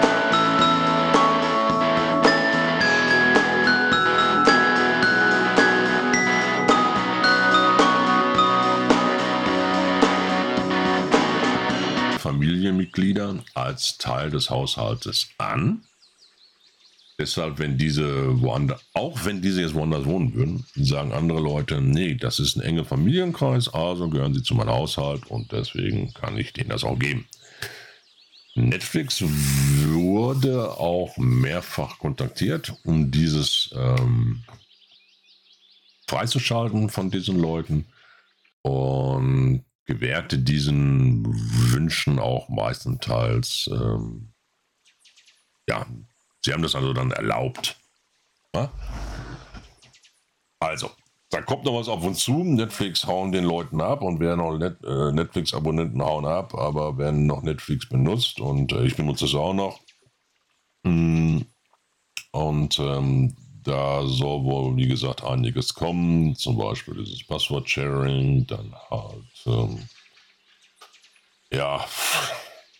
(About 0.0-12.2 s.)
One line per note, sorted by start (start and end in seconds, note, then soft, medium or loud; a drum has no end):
0.00 0.19 A1 loud
0.00 0.44 A2 medium
0.00 0.30 E3 medium
0.00 0.16 A3 medium
0.00 0.29 C#4 medium
0.00 0.15 C#4 loud
0.00 0.18 E4 medium
0.00 0.14 A4 loud
0.00 2.75 C#5 medium
0.00 2.75 E5 medium
0.00 2.76 A5 medium
0.00 5.00 E6 medium
0.00 0.36 F#6 medium
0.00 snare loud
0.00 clap medium
0.00 open hi-hat medium
0.04 0.15 E4 loud
0.15 0.30 A3 medium
0.15 0.31 C#4 medium
0.15 0.33 E4 medium
0.15 0.30 E4 medium
0.15 0.31 A4 medium
0.30 0.54 A1 loud
0.30 0.58 E3 medium
0.30 0.47 A3 medium
0.30 0.57 C#4 medium
0.30 0.46 C#4 medium
0.30 0.46 E4 medium
0.30 0.44 E4 medium
0.30 0.43 A4 medium
0.30 0.60 E6 medium
0.30 snare soft
0.30 open hi-hat medium
0.44 0.57 A3 medium
0.44 0.59 C#4 medium
0.44 0.60 E4 medium
0.44 0.60 A4 medium
0.57 1.53 E2 loud
0.57 1.11 A2 medium
0.57 1.13 E3 loud
0.57 1.01 A3 medium
0.57 0.84 C#4 medium
0.57 1.00 C#4 medium
0.57 0.86 E4 medium
0.57 0.99 E4 medium
0.57 kick loud
0.57 open hi-hat medium
0.61 0.85 A4 loud
0.61 1.17 E6 medium
0.85 1.13 C#4 medium
0.85 1.02 E4 medium
0.85 0.99 A4 medium
0.85 open hi-hat medium
0.99 1.13 A3 medium
0.99 1.14 C#4 medium
0.99 1.15 E4 medium
0.99 1.15 A4 medium
1.12 1.69 A2 medium
1.12 1.40 E3 loud
1.12 1.40 A3 loud
1.12 1.40 C#4 medium
1.12 1.41 C#4 loud
1.12 1.43 E4 loud
1.12 1.42 A4 loud
1.12 2.29 C#6 medium
1.12 snare loud
1.12 clap medium
1.12 open hi-hat medium
1.40 1.54 E3 medium
1.40 1.53 A3 medium
1.40 1.83 C#4 medium
1.40 1.53 C#4 medium
1.40 1.57 E4 medium
1.40 1.53 E4 loud
1.40 1.54 A4 medium
1.40 open hi-hat medium
1.53 1.98 E4 medium
1.53 1.98 A4 medium
1.53 muted distorted electric guitar stroke medium
1.69 2.40 E2 medium
1.69 kick loud
1.69 open hi-hat medium
1.81 2.08 C#4 medium
1.81 2.09 E4 medium
1.85 2.09 A3 medium
1.97 2.25 C#4 medium
1.97 2.13 E4 medium
1.97 2.10 A4 medium
1.97 kick medium
1.97 open hi-hat medium
2.10 2.26 E4 medium
2.10 2.25 A4 medium
2.10 muted distorted electric guitar stroke soft
2.22 2.65 A2 loud
2.22 2.50 E3 loud
2.22 2.39 A3 medium
2.22 2.38 C#4 loud
2.22 2.53 C#4 medium
2.22 2.37 E4 medium
2.22 2.41 E4 medium
2.22 snare loud
2.22 clap medium
2.22 open hi-hat medium
2.26 2.38 A4 loud
2.26 2.84 A6 loud
2.38 2.50 A3 medium
2.38 2.51 C#4 medium
2.38 2.53 E4 medium
2.38 2.55 E4 medium
2.38 2.55 A4 medium
2.50 2.77 E2 medium
2.50 2.79 E3 medium
2.50 2.67 A3 medium
2.50 2.66 C#4 medium
2.50 2.65 E4 medium
2.50 open hi-hat medium
2.54 2.80 C#4 medium
2.54 2.69 E4 medium
2.54 2.67 A4 medium
2.66 2.79 A3 medium
2.66 2.79 C#4 medium
2.66 2.80 E4 medium
2.66 2.82 E4 medium
2.66 2.80 A4 medium
2.77 3.74 E1 loud
2.77 3.34 E2 medium
2.77 3.34 B2 medium
2.77 3.22 E3 medium
2.77 3.22 G#3 medium
2.77 3.20 B3 medium
2.77 3.19 E4 medium
2.77 6.93 B4 medium
2.77 11.65 F#5 medium
2.77 6.93 G#5 medium
2.77 kick loud
2.77 crash loud
2.81 3.08 F#3 medium
2.81 3.09 B3 medium
2.81 3.10 F#4 medium
2.81 3.10 G#4 loud
2.81 3.07 G#6 loud
3.08 3.37 F#3 medium
3.08 3.24 B3 medium
3.08 3.24 F#4 medium
3.08 3.22 G#4 medium
3.08 3.61 G#6 loud
3.08 open hi-hat medium
3.20 3.35 E3 medium
3.20 3.36 G#3 medium
3.20 3.37 B3 medium
3.20 3.37 E4 medium
3.20 3.39 G#4 medium
3.24 3.37 B3 medium
3.24 3.38 F#4 medium
3.34 3.91 E2 loud
3.34 3.91 B2 loud
3.34 3.60 E3 loud
3.34 3.64 F#3 medium
3.34 3.61 G#3 loud
3.34 3.63 B3 loud
3.34 3.65 B3 medium
3.34 3.64 E4 medium
3.34 snare loud
3.34 clap medium
3.34 open hi-hat medium
3.38 3.65 F#4 loud
3.38 3.65 G#4 loud
3.61 3.76 E3 medium
3.61 4.20 F#3 medium
3.61 3.75 G#3 medium
3.61 3.76 B3 medium
3.61 3.81 B3 medium
3.61 3.75 E4 medium
3.61 3.79 F#4 medium
3.61 open hi-hat medium
3.66 3.78 G#4 medium
3.66 3.94 F#6 medium
3.76 4.21 F#4 medium
3.76 4.21 G#4 medium
3.76 muted distorted electric guitar stroke medium
3.81 4.21 B3 medium
3.91 4.62 E1 loud
3.91 4.17 E6 loud
3.91 kick loud
3.91 open hi-hat medium
4.05 4.32 E3 medium
4.05 4.32 G#3 medium
4.05 4.33 B3 medium
4.05 4.31 E4 medium
4.18 4.49 F#3 medium
4.18 4.38 B3 medium
4.18 4.36 F#4 medium
4.18 4.34 G#4 medium
4.18 4.47 E6 medium
4.18 open hi-hat medium
4.32 4.51 G#4 medium
4.32 muted distorted electric guitar stroke medium
4.36 4.50 B3 medium
4.36 4.51 F#4 medium
4.46 4.88 E2 loud
4.46 4.89 B2 medium
4.46 4.61 E3 loud
4.46 4.75 F#3 medium
4.46 4.61 G#3 loud
4.46 4.60 B3 loud
4.46 5.05 G#6 loud
4.46 snare loud
4.46 clap medium
4.46 open hi-hat medium
4.50 4.66 B3 loud
4.50 4.58 E4 loud
4.50 4.65 F#4 medium
4.50 4.62 G#4 loud
4.59 4.72 E3 medium
4.59 4.74 G#3 medium
4.59 4.76 B3 medium
4.59 4.76 E4 medium
4.59 4.77 G#4 medium
4.65 4.77 B3 medium
4.65 4.77 F#4 medium
4.74 4.99 E1 medium
4.74 4.89 E3 medium
4.74 5.06 F#3 medium
4.74 4.88 G#3 medium
4.74 4.89 B3 medium
4.74 4.93 B3 medium
4.74 4.86 E4 medium
4.74 4.93 F#4 medium
4.74 open hi-hat medium
4.79 4.90 G#4 medium
4.87 5.02 E3 medium
4.87 5.02 G#3 medium
4.87 5.04 B3 medium
4.87 5.04 E4 medium
4.92 5.06 B3 medium
4.92 5.07 F#4 medium
4.92 5.07 G#4 medium
5.00 5.96 B1 loud
5.00 5.56 E2 medium
5.00 5.57 B2 medium
5.00 5.45 G#3 loud
5.00 11.63 D#6 medium
5.00 5.60 F#6 loud
5.00 kick loud
5.00 open hi-hat medium
5.04 5.46 E3 medium
5.04 5.33 F#3 medium
5.04 5.45 B3 loud
5.04 5.33 B3 loud
5.04 5.43 E4 loud
5.04 5.35 F#4 medium
5.08 5.34 G#4 loud
5.31 5.60 F#3 medium
5.31 5.48 B3 medium
5.31 open hi-hat medium
5.35 5.47 F#4 medium
5.35 5.44 G#4 medium
5.44 5.57 E3 medium
5.44 5.58 G#3 medium
5.44 5.60 B3 medium
5.44 5.59 E4 medium
5.44 5.61 F#4 medium
5.44 5.60 G#4 medium
5.49 5.60 B3 medium
5.57 6.13 E2 loud
5.57 6.14 B2 loud
5.57 5.84 E3 loud
5.57 5.85 F#3 loud
5.57 5.86 G#3 loud
5.57 5.86 B3 medium
5.57 5.88 B3 loud
5.57 5.88 E4 loud
5.57 5.87 F#4 loud
5.57 5.87 G#4 loud
5.57 6.16 G#6 loud
5.57 snare loud
5.57 clap medium
5.57 open hi-hat medium
5.86 6.00 E3 medium
5.86 6.41 F#3 medium
5.86 6.00 G#3 medium
5.86 6.03 B3 medium
5.86 6.01 B3 medium
5.86 6.00 E4 medium
5.86 6.02 F#4 medium
5.86 6.00 G#4 medium
5.86 open hi-hat medium
6.01 6.42 B3 medium
6.01 6.43 F#4 medium
6.01 6.43 G#4 medium
6.01 muted distorted electric guitar stroke medium
6.13 6.84 B1 medium
6.13 6.71 B6 loud
6.13 kick loud
6.13 open hi-hat medium
6.27 6.55 E3 medium
6.27 6.54 G#3 medium
6.27 6.56 B3 medium
6.27 6.55 E4 medium
6.41 6.68 F#3 medium
6.41 6.58 B3 medium
6.41 6.57 F#4 medium
6.41 6.55 G#4 medium
6.41 open hi-hat medium
6.55 6.70 B3 medium
6.55 6.69 F#4 medium
6.55 6.69 G#4 medium
6.55 muted distorted electric guitar stroke soft
6.69 6.95 E2 loud
6.69 6.95 B2 medium
6.69 6.86 E3 loud
6.69 6.96 F#3 medium
6.69 6.85 G#3 loud
6.69 6.85 B3 loud
6.69 6.84 F#4 loud
6.69 6.81 G#4 loud
6.69 7.27 D#6 loud
6.69 snare loud
6.69 clap medium
6.69 open hi-hat medium
6.73 6.82 E4 loud
6.83 6.97 G#3 medium
6.83 6.96 B3 medium
6.83 6.98 B3 medium
6.83 6.95 E4 medium
6.83 6.98 F#4 medium
6.83 6.95 G#4 medium
6.87 6.97 E3 medium
6.93 7.20 B1 loud
6.93 7.23 B2 medium
6.93 7.21 F#3 medium
6.93 7.11 C#4 medium
6.93 11.63 C#5 medium
6.93 11.63 B5 medium
6.93 kick loud
6.93 snare soft
6.93 open hi-hat medium
6.98 7.24 F#3 loud
6.98 7.13 B3 medium
6.98 7.08 D#4 loud
6.98 7.11 D#4 loud
6.98 7.10 F#4 loud
7.09 7.23 C#4 medium
7.09 7.23 D#4 medium
7.09 7.26 D#4 medium
7.09 7.26 F#4 medium
7.14 7.25 B3 medium
7.22 8.18 B1 loud
7.22 7.78 B2 loud
7.22 7.50 F#3 medium
7.22 7.79 F#3 loud
7.22 7.67 B3 medium
7.22 7.51 C#4 loud
7.22 7.51 D#4 loud
7.22 7.53 F#6 loud
7.22 open hi-hat medium
7.26 7.66 D#4 loud
7.26 7.64 F#4 loud
7.50 7.76 F#3 medium
7.50 7.65 C#4 medium
7.50 7.63 D#4 medium
7.50 open hi-hat medium
7.54 7.82 D#6 medium
7.63 7.77 C#4 medium
7.63 7.78 D#4 medium
7.63 7.81 D#4 medium
7.63 7.81 F#4 medium
7.68 7.80 B3 medium
7.76 8.89 B2 loud
7.76 8.06 F#3 medium
7.76 8.05 F#3 loud
7.76 8.06 B3 loud
7.76 8.06 C#4 loud
7.76 8.07 D#4 loud
7.76 snare loud
7.76 clap loud
7.76 open hi-hat medium
7.81 8.08 D#4 loud
7.81 8.08 F#4 loud
7.81 8.32 C#6 medium
8.05 8.22 F#3 medium
8.05 8.63 F#3 medium
8.05 8.21 B3 medium
8.05 8.22 C#4 medium
8.05 8.20 D#4 medium
8.05 8.22 D#4 medium
8.05 8.21 F#4 loud
8.05 open hi-hat medium
8.21 8.64 C#4 medium
8.21 8.65 D#4 medium
8.21 muted distorted electric guitar stroke medium
8.35 9.05 B1 loud
8.35 11.11 D#6 medium
8.35 kick loud
8.35 open hi-hat medium
8.47 8.78 B3 medium
8.47 8.77 D#4 medium
8.47 8.77 F#4 medium
8.62 8.89 F#3 medium
8.62 8.76 C#4 medium
8.62 8.74 D#4 medium
8.62 open hi-hat medium
8.74 8.90 C#4 medium
8.74 8.92 D#4 medium
8.74 muted distorted electric guitar stroke soft
8.89 9.45 B2 medium
8.89 9.18 F#3 medium
8.89 9.17 F#3 loud
8.89 9.06 B3 loud
8.89 9.06 C#4 medium
8.89 9.03 D#4 loud
8.89 9.05 D#4 loud
8.89 snare loud
8.89 clap loud
8.89 open hi-hat loud
8.94 9.03 F#4 medium
9.04 9.19 B3 medium
9.04 9.19 C#4 medium
9.04 9.20 D#4 medium
9.04 9.21 F#4 medium
9.18 9.42 B1 medium
9.18 9.45 F#3 medium
9.18 9.34 B3 medium
9.18 9.34 C#4 medium
9.18 9.32 D#4 medium
9.18 9.33 D#4 medium
9.18 9.31 F#4 medium
9.18 snare soft
9.18 open hi-hat medium
9.32 9.46 B3 medium
9.32 9.46 C#4 medium
9.32 9.47 D#4 medium
9.32 9.46 D#4 medium
9.32 9.47 F#4 medium
9.46 10.40 F#2 loud
9.46 10.01 B2 medium
9.46 10.01 F#3 medium
9.46 9.73 F#3 medium
9.46 9.90 B3 medium
9.46 9.74 C#4 medium
9.46 9.88 D#4 loud
9.46 9.75 D#4 loud
9.46 9.86 F#4 loud
9.46 kick loud
9.46 open hi-hat medium
9.74 9.99 F#3 medium
9.74 9.88 C#4 medium
9.74 9.86 D#4 medium
9.74 open hi-hat medium
9.87 10.02 B3 medium
9.87 10.00 C#4 medium
9.87 10.01 D#4 medium
9.87 10.03 D#4 medium
9.87 10.04 F#4 medium
10.00 10.57 B2 medium
10.00 10.28 F#3 medium
10.00 10.27 F#3 loud
10.00 10.28 B3 loud
10.00 10.30 C#4 loud
10.00 10.31 D#4 loud
10.00 snare loud
10.00 clap medium
10.00 open hi-hat medium
10.04 10.29 D#4 loud
10.04 10.30 F#4 loud
10.28 10.43 F#3 medium
10.28 10.71 F#3 medium
10.28 10.42 B3 medium
10.28 10.44 C#4 medium
10.28 10.42 D#4 medium
10.28 10.42 F#4 medium
10.28 open hi-hat medium
10.32 10.42 D#4 medium
10.43 10.86 C#4 medium
10.43 10.87 D#4 medium
10.43 muted distorted electric guitar stroke soft
10.57 11.05 F#2 medium
10.57 kick loud
10.57 open hi-hat medium
10.71 10.97 B3 medium
10.71 10.96 D#4 medium
10.71 10.96 F#4 medium
10.85 11.13 F#3 medium
10.85 11.00 C#4 medium
10.85 10.98 D#4 medium
10.85 kick medium
10.85 open hi-hat medium
10.97 11.15 D#4 medium
10.97 muted distorted electric guitar stroke soft
11.01 11.14 C#4 medium
11.11 11.39 A1 medium
11.11 11.54 B2 medium
11.11 11.38 F#3 medium
11.11 11.40 F#3 medium
11.11 11.28 B3 medium
11.11 11.27 D#4 loud
11.11 11.24 F#4 loud
11.11 snare loud
11.11 clap medium
11.11 open hi-hat medium
11.16 11.30 C#4 medium
11.16 11.26 D#4 medium
11.25 11.41 D#4 medium
11.25 11.42 F#4 medium
11.29 11.40 B3 medium
11.29 11.41 C#4 medium
11.39 11.67 B1 medium
11.39 11.66 F#3 medium
11.39 11.67 F#3 medium
11.39 11.56 B3 medium
11.39 11.57 C#4 medium
11.39 11.55 D#4 medium
11.39 11.54 F#4 medium
11.39 snare medium
11.55 11.68 B3 medium
11.55 11.69 C#4 medium
11.55 11.68 D#4 medium
11.55 11.67 F#4 medium
11.55 kick medium
11.69 11.92 B1 loud
11.69 12.17 F#3 medium
11.69 12.14 C#4 medium
11.69 12.12 D#4 medium
11.69 kick loud
11.69 crash loud
11.83 muted distorted electric guitar stroke soft
11.96 12.17 B2 medium
11.96 12.08 F#3 medium
11.96 12.09 B3 medium
11.96 12.09 D#4 medium
11.96 12.07 F#4 medium
11.96 kick medium
11.96 closed hi-hat medium
12.09 12.17 F#3 medium
12.09 12.17 B3 medium
12.09 12.17 D#4 medium
12.09 12.17 F#4 medium
12.09 closed hi-hat medium
12.13 12.17 D#4 medium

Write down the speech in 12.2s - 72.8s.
Familienmitglieder als Teil des Haushaltes an Deshalb, wenn diese woanders, auch wenn diese jetzt woanders wohnen würden, sagen andere Leute, nee, das ist ein enger Familienkreis, also gehören sie zu meinem Haushalt und deswegen kann ich denen das auch geben. Netflix wurde auch mehrfach kontaktiert, um dieses ähm, freizuschalten von diesen Leuten und gewährte diesen Wünschen auch meistenteils ähm, ja, Sie haben das also dann erlaubt. Ja? Also, da kommt noch was auf uns zu. Netflix hauen den Leuten ab und wer noch Net, äh, Netflix-Abonnenten hauen ab, aber werden noch Netflix benutzt und äh, ich benutze es auch noch. Mm, und ähm, da soll wohl, wie gesagt, einiges kommen. Zum Beispiel dieses Passwort-Sharing, dann halt, ähm, ja,